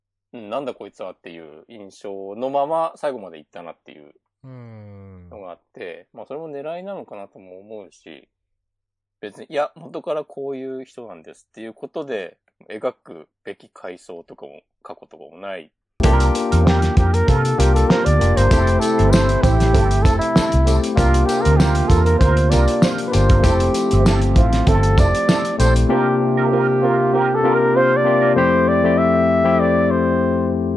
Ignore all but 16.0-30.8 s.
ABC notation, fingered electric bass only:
X:1
M:4/4
L:1/16
Q:"Swing 16ths" 1/4=98
K:F
V:1 name="Fingered electric bass" clef=bass
C,,2 z E,,3 F,,2 C,2 C,,2 z D,, F,,, G,,, | F,,,2 z G,,,3 A,,,2 G,,,2 F,,, z2 C,,2 z | C,,2 z D,,3 E,,2 D,,2 C,, z3 G,,,2 | F,,,2 z G,,,3 A,,,2 G,,,2 F,,, z3 B,,,2 |
z16 | z16 |]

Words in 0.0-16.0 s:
うん、なんだこいつはっていう印象のまま最後まで行ったなっていう。のがあって、まあそれも狙いなのかなとも思うし、別に、いや、元からこういう人なんですっていうことで、描くべき階層とかも、過去とかもないって